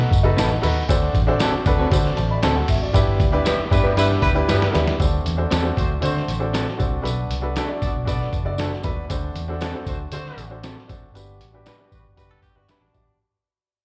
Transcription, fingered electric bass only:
0.11 0.30 F#1 loud
0.38 0.56 A1 medium
0.64 0.82 D#2 medium
0.89 1.08 D2 loud
1.15 1.33 A1 loud
1.54 muted fingered electric bass stroke medium
1.66 1.85 D2 loud
1.92 2.10 D3 loud
2.18 2.36 A1 loud
2.43 2.62 D2 loud
2.69 2.88 G#1 loud
2.94 3.13 G1 loud
3.20 3.38 D2 loud
3.59 muted fingered electric bass stroke medium
3.71 3.90 G2 medium
3.97 4.16 G2 loud
4.22 4.41 D2 loud
4.49 4.67 G2 medium
4.75 4.93 D#2 loud
5.00 5.18 D2 loud
5.27 5.45 E2 loud
5.52 5.70 E2 loud
5.77 5.96 D2 medium
6.03 6.21 D3 loud
6.28 6.65 A1 medium
6.80 6.98 C2 medium
7.05 7.23 B1 loud
7.30 7.58 C2 medium
7.82 7.91 C2 loud
7.95 8.04 B1 loud
8.08 8.26 B2 loud
8.33 8.70 F#1 loud
8.84 9.03 D#2 medium
9.10 9.29 D2 loud
9.35 9.73 E2 loud
9.86 10.05 D2 medium
10.12 10.31 D3 medium
10.37 10.75 A1 loud
10.89 11.08 G#1 medium
11.15 11.41 G1 loud
11.41 11.69 A1 medium
11.92 12.01 A1 medium
12.05 12.14 G1 medium
12.18 12.36 F#1 medium
12.56 12.65 G1 medium
12.81 12.91 A1 medium
12.95 13.04 A1 medium
13.07 13.16 G#1 medium

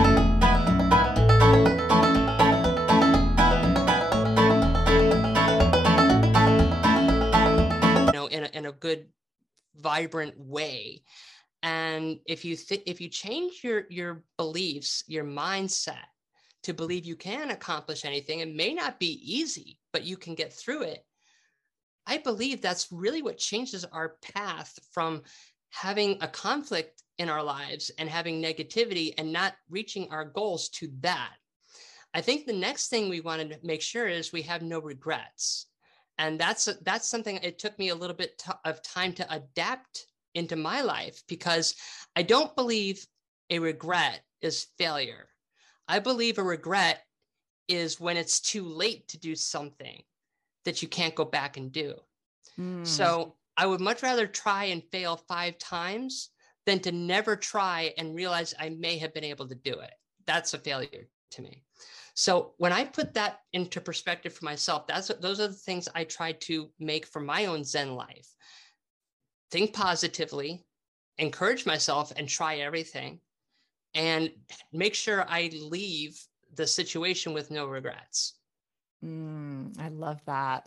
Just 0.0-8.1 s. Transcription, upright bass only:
0.00 0.14 F#1 loud
0.17 0.55 E1 medium
0.67 1.04 B1 medium
1.16 1.54 A1 loud
1.66 2.03 E2 medium
2.15 2.53 A1 loud
2.64 3.02 E2 medium
3.14 3.51 E1 loud
3.63 4.00 B1 medium
4.12 4.50 A1 loud
4.62 4.99 E1 medium
5.11 5.49 A1 loud
5.60 5.98 E2 medium
6.10 6.47 A1 medium
6.59 6.97 E2 medium
7.08 7.46 A1 loud
7.58 7.95 E2 medium
8.07 8.13 E1 loud

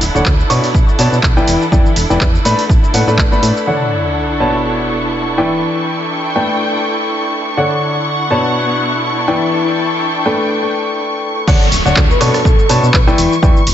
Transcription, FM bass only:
0.01 0.10 D1 medium
0.15 0.22 D1 medium
0.26 0.43 D2 loud
0.50 0.59 B2 medium
0.74 0.84 B1 medium
0.99 1.08 B2 medium
1.12 1.20 B2 medium
1.23 1.41 B1 medium
1.48 1.57 E1 medium
1.72 1.81 E2 loud
1.96 2.06 E1 medium
2.10 2.17 E1 medium
2.21 2.38 E2 loud
2.45 2.54 A2 medium
2.70 2.79 A1 medium
2.94 3.03 A2 loud
3.07 3.20 A2 medium
3.18 3.27 A1 medium
3.42 3.52 A2 loud
11.48 11.57 D2 loud
11.72 11.81 D1 medium
11.86 11.93 D1 medium
11.96 12.14 D2 loud
12.21 12.30 B2 medium
12.45 12.54 B1 medium
12.69 12.79 B2 medium
12.83 12.90 B2 medium
12.94 13.11 B1 medium
13.18 13.27 E1 medium
13.43 13.52 E2 loud
13.67 13.73 E1 medium

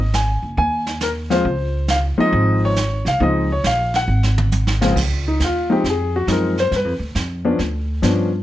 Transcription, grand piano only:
0.00 0.16 D#5 medium
0.15 0.55 G#5 medium
0.58 1.03 G#5 loud
1.03 1.09 A#4 medium
1.30 1.43 F3 medium
1.30 1.43 G#3 medium
1.30 1.43 C4 medium
1.30 1.44 F4 medium
1.30 1.91 C5 medium
1.90 1.97 F5 medium
2.18 2.73 F3 medium
2.18 2.73 G#3 medium
2.18 2.73 C4 medium
2.18 2.74 D#4 medium
2.18 2.60 D#5 loud
2.65 3.04 C#5 loud
3.08 3.22 F5 medium
3.20 3.47 F3 medium
3.20 3.47 G#3 medium
3.20 3.47 C4 medium
3.20 3.47 D#4 medium
3.20 3.49 D#5 medium
3.52 3.66 C#5 medium
3.67 3.96 F5 medium
3.96 4.78 F#5 medium
4.81 4.94 C#2 medium
4.81 4.94 F3 medium
4.81 4.94 G#3 medium
4.81 4.94 C4 medium
4.81 4.95 F4 medium
5.28 5.40 D#4 medium
5.44 5.71 F4 medium
5.70 5.82 F3 medium
5.70 5.82 G#3 medium
5.70 5.82 C4 medium
5.70 5.82 D#4 medium
5.70 5.85 G4 medium
5.90 6.15 G#4 medium
6.16 6.28 F#4 medium
6.28 6.54 F3 medium
6.28 6.54 G#3 medium
6.28 6.54 C4 medium
6.28 6.54 D#4 medium
6.32 6.58 A#4 medium
6.60 6.72 C5 loud
6.76 6.92 B4 medium
7.45 7.58 F3 medium
7.45 7.58 B3 medium
7.45 7.58 C#4 medium
7.45 7.58 D4 medium
8.02 8.29 F3 medium
8.02 8.29 B3 medium
8.02 8.29 C#4 medium
8.02 8.29 D4 medium

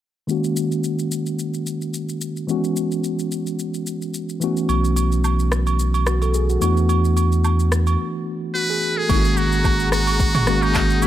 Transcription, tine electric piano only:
0.27 2.44 D#3 medium
0.27 2.45 G#3 medium
0.27 2.45 A#3 medium
0.27 2.46 C#4 medium
0.27 2.46 F#4 medium
2.47 4.37 E3 medium
2.47 4.37 G#3 medium
2.47 4.38 B3 medium
2.47 4.38 C#4 medium
2.47 4.39 F#4 medium
4.40 6.57 E3 medium
4.40 6.57 A3 medium
4.40 6.58 B3 medium
4.40 6.58 C#4 medium
4.40 6.05 F#4 medium
6.07 6.21 F#4 medium
6.22 6.34 A4 medium
6.35 6.49 G#4 medium
6.50 6.63 F#4 medium
6.60 8.77 E3 medium
6.60 8.78 A3 medium
6.60 8.78 B3 medium
6.60 8.79 D4 medium
6.60 8.52 F#4 medium
8.55 8.69 F#4 medium
8.70 8.96 G#4 medium
8.98 9.24 A4 medium
9.09 9.98 D#3 medium
9.09 9.98 G#3 medium
9.09 9.98 A#3 medium
9.09 9.99 C#4 medium
9.09 9.17 E4 medium
9.17 10.02 F#4 medium
10.47 10.92 D#3 medium
10.47 10.92 G#3 medium
10.47 10.92 A#3 medium
10.47 10.93 C#4 medium
10.47 10.93 F#4 medium
11.02 11.07 D#3 medium
11.02 11.07 G#3 medium
11.02 11.07 A#3 medium
11.02 11.07 C#4 medium
11.02 11.07 F#4 medium

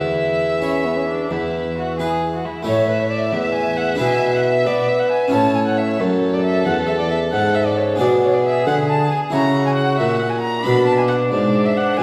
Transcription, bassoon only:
0.00 1.29 E2 soft
1.30 2.41 E2 soft
2.67 3.30 A2 soft
3.34 3.99 E2 soft
4.00 4.68 B2 soft
4.66 5.35 B3 soft
5.34 6.00 A2 soft
6.00 6.65 F#2 soft
6.66 7.31 E2 soft
7.32 7.98 G#2 soft
8.00 8.65 B2 medium
8.66 9.09 D3 soft
9.33 9.96 C#3 soft
10.00 10.65 A#2 medium
10.66 11.31 B2 medium
11.32 12.00 G#2 medium
11.98 12.02 B2 medium

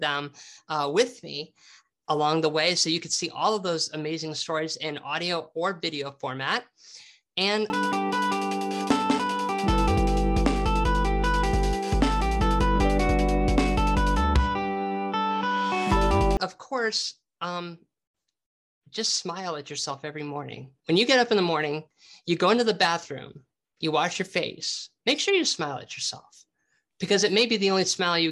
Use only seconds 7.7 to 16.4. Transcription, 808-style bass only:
9.68 9.89 G1 loud
9.88 9.97 G2 loud
9.97 10.35 G1 loud
10.36 10.64 G1 loud
10.66 10.84 G1 loud
10.85 11.51 G1 loud
11.53 11.72 G1 loud
11.92 12.23 G1 loud
12.21 12.40 A1 loud
12.41 12.60 G1 loud
12.60 12.79 G1 loud
12.80 13.01 G1 loud
12.99 13.09 F#1 loud
13.09 13.47 G1 loud
13.48 13.76 G1 loud
13.77 13.96 G1 loud
13.97 14.18 G1 loud
14.16 14.35 D2 loud
15.91 16.13 G1 loud
16.11 16.20 G2 loud
16.21 16.37 G1 loud

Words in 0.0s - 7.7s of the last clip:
them uh, with me along the way. So you could see all of those amazing stories in audio or video format. And